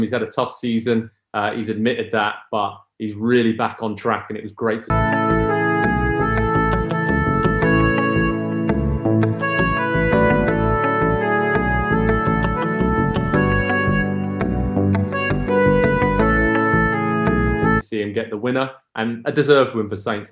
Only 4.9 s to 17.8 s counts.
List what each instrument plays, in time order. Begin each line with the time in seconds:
Already playing: fm bass A1, tine electric piano A2 A3 C#4 E4 E5, analog synth pad C#3 E3 A3 E4, accordion A4
5.13 clean electric guitar C#4
5.30 fm bass A1, muted clean electric guitar stroke
5.49 accordion G#4
5.84 fm bass B1, clean electric guitar A3
6.20 fm bass A1, accordion A4
6.38 clean electric guitar A3
6.55 fm bass A1, muted clean electric guitar stroke
6.73 clean electric guitar F#3
6.91 clean electric guitar E3, accordion A4
7.09 fm bass C#2, muted clean electric guitar stroke
7.27 fm bass F#1
7.44 fm bass G#1, clean electric guitar F#3
7.61 fm bass A1, tine electric piano A2 C#4 E4 A4 B4, clean electric guitar A3, accordion C#5
7.80 muted clean electric guitar stroke
7.98 clean electric guitar C#4
8.16 fm bass A1
8.69 fm bass C#2, clean electric guitar A3
9.05 fm bass A2
9.23 clean electric guitar A3
9.41 accordion C#5, muted clean electric guitar stroke
9.59 fm bass A1, clean electric guitar F#3
9.77 accordion B4, muted clean electric guitar stroke
9.95 fm bass A1
10.11 fm bass A1, tine electric piano A2 A3 E4 F#4 D5, analog synth pad D3 F#3, clean electric guitar A3
10.30 fm bass G#1, clean electric guitar B3
10.48 fm bass A1, clean electric guitar A3, accordion A4
10.84 clean electric guitar C#4
11.02 fm bass A1, muted clean electric guitar stroke
11.20 accordion G#4
11.55 fm bass B1, clean electric guitar A3
11.91 fm bass A1, accordion A4
12.09 clean electric guitar A3
12.27 fm bass A1, muted clean electric guitar stroke
12.44 clean electric guitar F#3
12.56 accordion B4
12.62 clean electric guitar E3, accordion A4
12.80 fm bass B1, muted clean electric guitar stroke
12.98 fm bass F#1
13.16 fm bass E1, clean electric guitar F#3
13.33 fm bass G1, tine electric piano G2 G3 D4 F#4 B4, clean electric guitar G3, analog synth pad G3 B3 F#4, accordion C#5
13.52 muted clean electric guitar stroke
13.70 clean electric guitar B3
13.87 fm bass G1
14.41 fm bass B1, clean electric guitar A3
14.77 fm bass G2
14.95 clean electric guitar A3
15.13 accordion C#5, muted clean electric guitar stroke
15.30 fm bass G1, clean electric guitar G3
15.48 tine electric piano G3 D4 F#4 A#4, accordion B4, muted clean electric guitar stroke
15.55 tine electric piano B4
15.66 fm bass G1
15.84 fm bass F#1, clean electric guitar A3
16.02 fm bass G1, clean electric guitar B3
16.19 fm bass A1, tine electric piano A2 A3 C#4 E4 C#5, analog synth pad C#3 E3 A3 E4, clean electric guitar A3, accordion A4
16.55 clean electric guitar C#4
16.73 fm bass A1, muted clean electric guitar stroke
16.92 accordion G#4
17.27 fm bass B1, clean electric guitar A3
17.62 fm bass A1, accordion A4